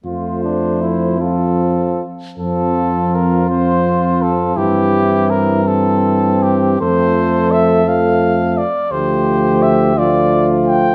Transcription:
X:1
M:6/8
L:1/8
Q:3/8=56
K:F
V:1 name="Cornet"
c3 A2 z | A2 B c2 A | G2 B A2 G | c2 e f2 d |
c2 e d2 g |]
V:2 name="Flugelhorn"
F D E F2 z | F6 | E3 C3 | A4- A z |
G3 F3 |]
V:3 name="Euphonium"
A,3 C2 z | C3 C3 | C6 | A,3 A,2 z |
A,3 A,3 |]
V:4 name="Euphonium" clef=bass
F,3 F,2 z | F,3 F,3 | E,6 | F,3 F,2 z |
F,3 F,3 |]
V:5 name="Tuba" clef=bass
F,,4- F,, z | F,,6 | G,,6 | F,,4- F,, z |
D,,6 |]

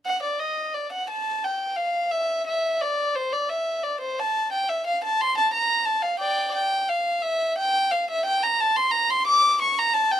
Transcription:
X:1
M:6/8
L:1/16
Q:3/8=59
K:Dm
V:1 name="Violin"
^f d _e2 d f a2 g2 =f2 | e2 e2 d2 c d e2 d c | a2 g e f a c' a b2 a f | [dg]2 g2 f2 e2 g2 f e |
g b a c' b c' d'2 ^c' b a g |]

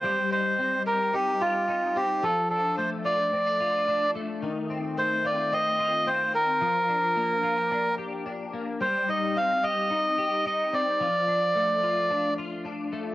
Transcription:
X:1
M:4/4
L:1/16
Q:1/4=109
K:Cdor
V:1 name="Melodica"
c2 c4 B2 G2 F4 G2 | A2 A2 c2 d8 z2 | z4 c2 d2 e4 c2 B2- | B8- B2 z6 |
c2 e2 f2 e6 e2 d2- | d8- d2 z6 |]
V:2 name="Clean electric guitar"
G,2 E2 C2 G2 E2 G2 E2 C2 | F,2 D2 A,2 F2 C D F2 D2 A,2 | E,2 C2 A,2 F2 C2 F2 C4 | F,2 D2 B,2 F G D2 G2 D2 B,2 |
G,2 E2 C2 G2 E2 G2 E2 C2 | F,2 D2 A,2 F2 D2 F2 D2 A,2 |]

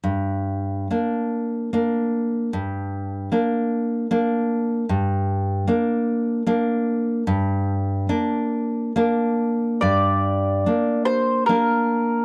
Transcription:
X:1
M:3/4
L:1/8
Q:1/4=74
K:Gm
V:1 name="Mandolin"
z6 | z6 | z6 | z6 |
d3 c B2 |]
V:2 name="Nylon-string guitar"
G,,2 [B,D]2 [B,D]2 | G,,2 [B,D]2 [B,D]2 | G,,2 [B,D]2 [B,D]2 | G,,2 [B,D]2 [B,D]2 |
G,,2 [B,D]2 [B,D]2 |]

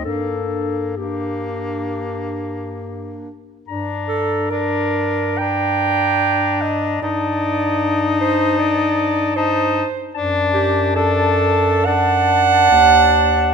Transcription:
X:1
M:4/4
L:1/8
Q:1/4=72
K:Gm
V:1 name="Clarinet"
A2 G4- G z | b2 b2 b4 | a6 a z | a2 a2 a4 |]
V:2 name="Clarinet"
D2 D4- D z | z A B2 g3 e | d3 c d2 c2 | z G A2 ^f4 |]
V:3 name="Tenor saxophone"
B,2 B,4- B, z | D2 D2 D4 | E6 E z | D2 D2 D4 |]
V:4 name="Bass clarinet" clef=bass
G,,6- G,, z | G,,8 | G,,6- G,, z | ^F,,6 E,,2 |]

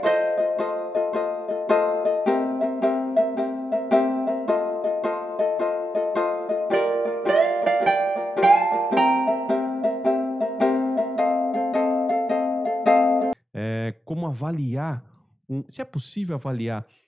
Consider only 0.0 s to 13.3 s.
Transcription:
X:1
M:4/4
L:1/8
Q:"Swing" 1/4=108
K:Fmix
V:1 name="Ukulele"
[ce]6 z2 | z8 | z8 | [Bd]2 [df] [df] [dg]2 [fa]2 |
[gb]6 z2 | z8 |]
V:2 name="Ukulele"
[FAce] [FAe] [FAce] [FAe] [FAce] [FAe] [FAce] [FAe] | [CGB=e] [CBe] [CGBe] [CBe] [CGBe] [CBe] [CGBe] [CBe] | [FAce] [FAe] [FAce] [FAe] [FAce] [FAe] [FAce] [FAe] | [FGBd] [FBd] [FGBd] [FBd] [FGBd] [FBd] [FGBd] [FBd] |
[CGB=e] [CBe] [CGBe] [CBe] [CGBe] [CBe] [CGBe] [CBe] | [CAef] [CAf] [CAef] [CAf] [CAef] [CAf] [CAef] [CAf] |]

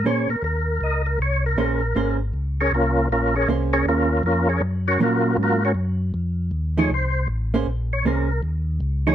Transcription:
X:1
M:4/4
L:1/8
Q:"Swing" 1/4=158
K:Bbm
V:1 name="Tonewheel organ"
d B B2 e B d B | B3 z2 [DABd] [B,DFB]2 | [B,DFB] [DABd] z [DABd] [B,DFB]2 [B,DFB] [DABd] | z [DGBd] [B,FGB]2 [B,FGB] [DGBd] z2 |
z3 d c2 z2 | z d B2 z3 d |]
V:2 name="Hollow-body jazz guitar"
[B,DAc] z6 z | [B,DAc] z [B,DAc] z4 z | z2 [B,DAc]3 z3 | z2 [G,B,D]3 z3 |
z3 [F,=A,E^G] z3 [B,DGc] | z2 [B,DAc] z4 [F,=A,E_A] |]
V:3 name="Tonewheel organ" clef=bass
B,, B,, E,,2 D,,2 C,,2 | B,,,2 A,,,2 D,,2 C,,2 | B,,,2 C,,2 E,,2 F,,2 | G,,2 B,,2 A,,2 G,,2 |
F,,2 E,,2 C,,2 =A,,,2 | B,,,2 C,,2 E,,2 D,,2 |]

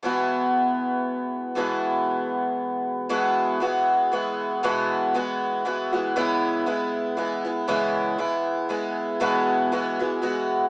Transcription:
X:1
M:3/4
L:1/8
Q:"Swing" 1/4=118
K:E
V:1 name="Twelve-string acoustic guitar" clef=bass
[E,,B,,E,G,B,F]6 | [E,,B,,E,G,B,F]6 | [E,,B,,E,G,B,F]2 [E,G,B,F]2 [E,G,B,F]2 | [E,,B,,E,G,B,F]2 [E,G,B,F]2 [E,G,B,F] [E,G,B,F] |
[C,E,G,B,E]2 [E,G,B,E]2 [E,G,B,E] [G,B,E] | [C,E,G,B,E]2 [E,G,B,E]2 [E,G,B,E]2 | [E,,B,,E,G,B,F]2 [E,G,B,F] [E,G,B,F] [E,G,B,F]2 |]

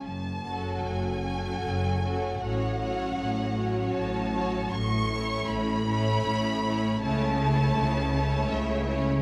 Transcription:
X:1
M:3/4
L:1/8
Q:1/4=78
K:F#m
V:1 name="Violin section"
a2 g4 | f4 a2 | c'2 b4 | a4 e z |]
V:2 name="Violin section"
z [FA]2 [FA]2 [FA] | [Fc] [Fc]2 [Fc]2 [Fc] | z [Ec]2 [Ec]2 [Ec] | [Ec] [Ec]2 [Ec]2 [Ec] |]
V:3 name="Viola section"
z [F,C]2 [F,C]2 [F,C] | [F,C] [F,C]2 [F,C]2 [F,C] | z [A,C]2 [A,C]2 [A,C] | [A,C] [A,C]2 [A,C]2 [A,C] |]
V:4 name="Cello section" clef=bass
F,,2 F,,2 F,,2 | A,,2 A,,2 A,,2 | A,,2 A,,2 A,,2 | C,2 C,2 C,2 |]
V:5 name="Double bass section" clef=bass
F,,,2 F,,,2 F,,,2 | A,,,2 A,,,2 A,,,2 | A,,,2 A,,,2 A,,,2 | C,,2 C,,2 C,,2 |]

